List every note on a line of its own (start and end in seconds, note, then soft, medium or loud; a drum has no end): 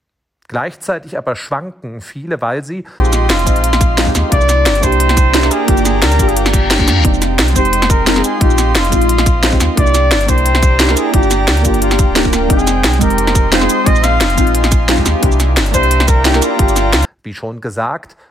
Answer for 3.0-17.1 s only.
3.00 3.31 A#1 loud
3.00 3.43 G#3 medium
3.00 3.44 C4 medium
3.00 3.45 D#4 medium
3.00 3.46 F4 loud
3.00 3.31 G4 loud
3.00 4.29 D#5 medium
3.00 4.31 F5 medium
3.00 4.29 C6 medium
3.05 shaker soft
3.13 snare soft
3.13 closed hi-hat medium
3.13 shaker medium
3.29 3.48 F1 loud
3.29 4.15 F4 loud
3.29 snare loud
3.29 closed hi-hat medium
3.39 closed hi-hat soft
3.44 4.14 A#1 medium
3.44 3.95 G#3 loud
3.44 3.96 C4 medium
3.44 3.97 D#4 medium
3.44 kick medium
3.44 closed hi-hat medium
3.44 shaker medium
3.49 3.97 F4 loud
3.56 closed hi-hat soft
3.64 closed hi-hat medium
3.73 snare medium
3.73 closed hi-hat soft
3.73 shaker soft
3.81 kick loud
3.81 closed hi-hat medium
3.81 shaker medium
3.96 4.04 G#3 loud
3.96 4.04 C4 medium
3.96 4.05 D#4 medium
3.96 4.05 F4 loud
3.96 snare loud
3.96 closed hi-hat medium
4.06 4.10 G#3 loud
4.06 4.11 C4 medium
4.06 4.11 D#4 medium
4.06 4.12 G4 loud
4.06 kick medium
4.06 shaker soft
4.15 4.23 D#2 medium
4.15 snare medium
4.15 closed hi-hat medium
4.15 shaker medium
4.29 4.67 C2 loud
4.29 4.79 A#3 medium
4.29 4.81 D4 medium
4.29 4.81 E4 medium
4.29 4.84 D5 loud
4.29 7.02 D5 medium
4.29 5.67 E5 medium
4.29 8.37 G5 medium
4.29 7.02 A#5 medium
4.29 kick loud
4.29 closed hi-hat loud
4.34 4.82 G4 loud
4.41 shaker soft
4.49 snare soft
4.49 closed hi-hat medium
4.49 shaker medium
4.66 4.84 G1 loud
4.66 snare loud
4.66 closed hi-hat loud
4.75 closed hi-hat soft
4.80 5.50 C2 medium
4.80 5.31 A#3 loud
4.80 5.32 D4 medium
4.80 5.33 E4 medium
4.80 5.53 C5 loud
4.80 kick medium
4.80 closed hi-hat medium
4.80 shaker medium
4.86 5.34 G4 loud
4.92 closed hi-hat soft
5.00 closed hi-hat medium
5.09 snare medium
5.09 closed hi-hat soft
5.17 kick loud
5.17 closed hi-hat medium
5.17 shaker medium
5.33 5.40 A#3 loud
5.33 5.41 D4 medium
5.33 5.41 E4 medium
5.33 5.42 G4 loud
5.33 snare loud
5.33 closed hi-hat loud
5.42 5.47 A#3 loud
5.42 5.47 D4 medium
5.42 5.48 E4 medium
5.42 5.48 A#4 loud
5.42 snare soft
5.42 shaker soft
5.51 5.67 G#4 loud
5.51 closed hi-hat medium
5.51 shaker medium
5.65 6.04 G1 loud
5.65 6.15 A#3 medium
5.65 6.17 D4 medium
5.65 6.18 F4 medium
5.65 5.84 G4 loud
5.65 7.03 F5 medium
5.65 kick loud
5.65 closed hi-hat loud
5.71 6.19 G4 loud
5.77 closed hi-hat soft
5.77 shaker soft
5.85 6.04 G#4 medium
5.85 snare soft
5.85 closed hi-hat medium
5.85 shaker medium
6.02 6.21 D2 loud
6.02 6.30 A#4 loud
6.02 snare loud
6.02 closed hi-hat loud
6.12 closed hi-hat soft
6.12 shaker soft
6.17 6.89 G1 medium
6.17 6.68 A#3 loud
6.17 6.68 D4 medium
6.17 6.69 F4 medium
6.17 kick medium
6.17 closed hi-hat medium
6.17 shaker medium
6.22 6.70 G4 loud
6.28 6.38 G#4 medium
6.28 closed hi-hat soft
6.36 6.88 G4 medium
6.36 closed hi-hat loud
6.36 reverse cymbal medium
6.46 snare medium
6.46 closed hi-hat soft
6.46 shaker soft
6.53 kick loud
6.53 closed hi-hat medium
6.53 shaker medium
6.71 snare loud
6.71 closed hi-hat loud
6.78 7.02 A#3 medium
6.78 7.02 D4 medium
6.78 7.03 F4 medium
6.78 7.03 G4 loud
6.78 kick medium
6.78 shaker soft
6.88 6.98 G2 loud
6.88 snare medium
6.88 closed hi-hat medium
6.88 shaker medium
6.97 7.04 D2 medium
7.02 7.40 F1 loud
7.02 7.52 G#3 medium
7.02 7.53 C4 medium
7.02 7.54 D#4 medium
7.02 8.40 D#5 medium
7.02 9.75 C6 medium
7.02 kick loud
7.02 closed hi-hat loud
7.07 7.55 G4 loud
7.14 shaker soft
7.22 snare soft
7.22 closed hi-hat medium
7.22 shaker medium
7.39 7.57 C2 loud
7.39 snare loud
7.39 closed hi-hat medium
7.48 closed hi-hat soft
7.53 8.23 F1 medium
7.53 8.04 G#3 loud
7.53 8.05 C4 medium
7.53 8.06 D#4 medium
7.53 7.91 C5 loud
7.53 kick medium
7.53 closed hi-hat medium
7.53 shaker medium
7.58 8.07 G4 loud
7.65 closed hi-hat soft
7.73 closed hi-hat loud
7.82 snare medium
7.82 closed hi-hat soft
7.90 8.06 A#4 medium
7.90 kick loud
7.90 closed hi-hat medium
7.90 shaker medium
8.05 8.13 G#3 loud
8.05 8.14 C4 medium
8.05 8.14 D#4 medium
8.05 8.14 F4 loud
8.05 8.23 A#4 loud
8.05 snare loud
8.05 closed hi-hat loud
8.15 8.20 G#3 loud
8.15 8.20 C4 medium
8.15 8.20 D#4 medium
8.15 8.21 G#4 loud
8.15 snare medium
8.15 shaker soft
8.24 8.42 G#4 medium
8.24 closed hi-hat medium
8.24 shaker medium
8.38 8.77 A#1 loud
8.38 8.88 G#3 medium
8.38 8.90 C4 medium
8.38 8.91 D#4 medium
8.38 8.77 G4 loud
8.38 9.76 D#5 medium
8.38 9.76 F5 medium
8.38 kick loud
8.38 closed hi-hat loud
8.44 8.91 F4 loud
8.50 shaker soft
8.58 snare soft
8.58 closed hi-hat medium
8.58 shaker medium
8.75 8.94 F1 loud
8.75 9.60 F4 loud
8.75 snare loud
8.75 closed hi-hat medium
8.84 closed hi-hat soft
8.89 9.59 A#1 medium
8.89 9.40 G#3 loud
8.89 9.41 C4 medium
8.89 9.42 D#4 medium
8.89 kick medium
8.89 closed hi-hat medium
8.89 shaker medium
8.95 9.43 F4 loud
9.01 closed hi-hat soft
9.09 closed hi-hat loud
9.18 snare medium
9.18 closed hi-hat soft
9.18 shaker soft
9.26 kick loud
9.26 closed hi-hat medium
9.26 shaker medium
9.42 9.50 G#3 loud
9.42 9.50 C4 medium
9.42 9.50 D#4 medium
9.42 9.51 F4 loud
9.42 snare loud
9.42 closed hi-hat loud
9.51 9.56 G#3 medium
9.51 9.56 C4 medium
9.51 9.57 D#4 medium
9.51 9.57 G4 loud
9.51 kick medium
9.51 shaker soft
9.60 9.69 D#2 loud
9.60 snare medium
9.60 closed hi-hat medium
9.60 shaker medium
9.75 10.13 C2 loud
9.75 10.25 A#3 medium
9.75 10.26 D4 medium
9.75 10.27 E4 medium
9.75 10.30 D5 loud
9.75 12.47 D5 medium
9.75 11.12 E5 medium
9.75 11.12 G5 medium
9.75 12.47 A#5 medium
9.75 kick loud
9.75 closed hi-hat medium
9.80 10.28 G4 loud
9.87 shaker soft
9.94 snare soft
9.94 closed hi-hat medium
9.94 shaker medium
10.11 10.30 G1 loud
10.11 snare loud
10.11 closed hi-hat medium
10.21 closed hi-hat soft
10.26 10.95 C2 medium
10.26 10.77 A#3 loud
10.26 10.78 D4 medium
10.26 10.78 E4 medium
10.26 10.96 C5 loud
10.26 kick medium
10.26 closed hi-hat medium
10.26 shaker medium
10.31 10.79 G4 loud
10.38 closed hi-hat soft
10.46 closed hi-hat medium
10.55 snare medium
10.55 closed hi-hat soft
10.63 kick loud
10.63 closed hi-hat medium
10.63 shaker medium
10.78 10.86 A#3 loud
10.78 10.86 D4 medium
10.78 10.87 E4 medium
10.78 10.87 G4 loud
10.78 snare loud
10.78 closed hi-hat medium
10.87 10.92 A#3 loud
10.87 10.93 D4 medium
10.87 10.93 E4 medium
10.87 10.94 A#4 loud
10.87 snare medium
10.87 shaker soft
10.97 11.12 G#4 loud
10.97 closed hi-hat medium
10.97 shaker medium
11.11 11.49 G1 loud
11.11 11.61 A#3 medium
11.11 11.62 D4 medium
11.11 11.63 F4 medium
11.11 11.61 G4 loud
11.11 12.49 F5 medium
11.11 13.84 G5 medium
11.11 kick loud
11.11 closed hi-hat medium
11.16 11.64 G4 loud
11.23 shaker soft
11.31 snare soft
11.31 closed hi-hat medium
11.31 shaker medium
11.48 11.66 D2 loud
11.48 snare loud
11.48 closed hi-hat medium
11.57 closed hi-hat soft
11.62 12.07 G1 medium
11.62 12.13 A#3 loud
11.62 12.14 D4 loud
11.62 12.15 F4 medium
11.62 11.81 G4 medium
11.62 kick medium
11.62 closed hi-hat medium
11.62 shaker medium
11.67 12.16 G4 loud
11.74 closed hi-hat soft
11.82 12.13 F4 medium
11.82 closed hi-hat medium
11.91 snare medium
11.91 closed hi-hat soft
11.91 shaker soft
11.99 kick loud
11.99 closed hi-hat medium
11.99 shaker medium
12.08 12.49 D1 loud
12.14 12.22 A#3 loud
12.14 12.23 D4 medium
12.14 12.23 F4 medium
12.14 12.24 G4 loud
12.14 snare loud
12.14 closed hi-hat medium
12.24 12.29 A#3 loud
12.24 12.29 D4 medium
12.24 12.29 F4 medium
12.24 12.30 A#4 loud
12.24 kick medium
12.24 shaker soft
12.33 snare medium
12.33 closed hi-hat medium
12.33 shaker medium
12.47 12.86 F1 loud
12.47 12.97 G#3 medium
12.47 12.99 C4 medium
12.47 13.00 D#4 medium
12.47 12.98 G#4 medium
12.47 15.20 D#5 medium
12.47 15.20 C6 medium
12.47 kick loud
12.47 closed hi-hat medium
12.52 13.00 G5 loud
12.59 shaker soft
12.67 snare soft
12.67 closed hi-hat medium
12.67 shaker medium
12.84 13.03 C2 loud
12.84 snare loud
12.84 closed hi-hat medium
12.93 closed hi-hat soft
12.98 13.68 F1 medium
12.98 13.49 G#3 loud
12.98 13.50 C4 medium
12.98 13.51 D#4 medium
12.98 13.49 A#4 loud
12.98 kick medium
12.98 closed hi-hat medium
12.98 shaker medium
13.04 13.52 G4 loud
13.10 closed hi-hat soft
13.18 closed hi-hat medium
13.27 snare medium
13.27 closed hi-hat soft
13.35 kick loud
13.35 closed hi-hat medium
13.35 shaker medium
13.51 13.59 G#3 loud
13.51 13.59 C4 medium
13.51 13.59 D#4 medium
13.51 13.60 F4 loud
13.51 13.88 C5 loud
13.51 snare loud
13.51 closed hi-hat medium
13.60 13.65 G#3 loud
13.60 13.65 C4 medium
13.60 13.66 D#4 medium
13.60 13.66 G#4 loud
13.60 snare soft
13.60 shaker soft
13.69 closed hi-hat medium
13.69 shaker medium
13.84 14.22 A#1 loud
13.84 14.34 G#3 medium
13.84 14.35 C4 medium
13.84 14.36 D#4 medium
13.84 14.05 D#5 loud
13.84 15.21 F5 medium
13.84 15.21 G#5 medium
13.84 kick loud
13.84 closed hi-hat medium
13.89 14.37 F4 loud
13.96 shaker soft
14.04 14.55 F5 loud
14.04 snare soft
14.04 closed hi-hat medium
14.04 shaker medium
14.20 14.39 F1 loud
14.20 snare loud
14.20 closed hi-hat medium
14.30 closed hi-hat soft
14.35 15.04 A#1 medium
14.35 14.86 G#3 loud
14.35 14.87 C4 medium
14.35 14.88 D#4 medium
14.35 kick medium
14.35 closed hi-hat medium
14.35 shaker medium
14.40 14.88 F4 loud
14.47 closed hi-hat soft
14.55 closed hi-hat medium
14.64 snare medium
14.64 closed hi-hat soft
14.64 shaker soft
14.72 kick loud
14.72 closed hi-hat medium
14.72 shaker medium
14.87 14.95 G#3 loud
14.87 14.95 C4 medium
14.87 14.96 D#4 medium
14.87 14.96 F4 loud
14.87 snare loud
14.87 closed hi-hat medium
14.96 15.01 G#3 loud
14.96 15.02 C4 medium
14.96 15.02 D#4 medium
14.96 15.03 G4 loud
14.96 kick medium
14.96 shaker soft
15.06 15.14 D#2 medium
15.06 snare medium
15.06 closed hi-hat medium
15.06 shaker medium
15.20 15.58 C2 loud
15.20 15.70 A#3 medium
15.20 15.72 D4 medium
15.20 15.72 E4 medium
15.20 17.05 D5 medium
15.20 16.58 E5 medium
15.20 17.05 G5 medium
15.20 17.05 A#5 medium
15.20 kick loud
15.20 closed hi-hat loud
15.25 15.73 G4 loud
15.32 shaker soft
15.40 snare soft
15.40 closed hi-hat medium
15.40 shaker medium
15.57 15.75 G1 loud
15.57 snare loud
15.57 closed hi-hat loud
15.66 closed hi-hat soft
15.71 16.41 C2 medium
15.71 16.22 A#3 loud
15.71 16.23 D4 medium
15.71 16.24 E4 medium
15.71 16.09 C5 loud
15.71 kick medium
15.71 closed hi-hat medium
15.71 shaker medium
15.76 16.25 G4 loud
15.83 closed hi-hat soft
15.91 closed hi-hat loud
16.00 snare medium
16.00 closed hi-hat soft
16.08 16.24 A#4 loud
16.08 kick loud
16.08 closed hi-hat medium
16.08 shaker medium
16.24 16.31 A#3 loud
16.24 16.32 D4 medium
16.24 16.32 E4 medium
16.24 16.44 G4 loud
16.24 16.33 G4 loud
16.24 snare loud
16.24 closed hi-hat loud
16.33 16.38 A#3 medium
16.33 16.38 D4 medium
16.33 16.39 E4 medium
16.33 16.39 A#4 loud
16.33 snare soft
16.33 shaker soft
16.42 17.05 F4 loud
16.42 closed hi-hat medium
16.42 shaker medium
16.56 16.95 G1 loud
16.56 17.05 A#3 medium
16.56 17.05 D4 medium
16.56 17.05 F4 medium
16.56 17.05 F5 medium
16.56 kick loud
16.56 closed hi-hat loud
16.62 17.05 G4 loud
16.68 closed hi-hat soft
16.68 shaker soft
16.76 snare soft
16.76 closed hi-hat medium
16.76 shaker medium
16.93 17.05 D2 loud
16.93 snare loud
16.93 closed hi-hat loud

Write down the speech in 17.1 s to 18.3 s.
wie schon gesagt,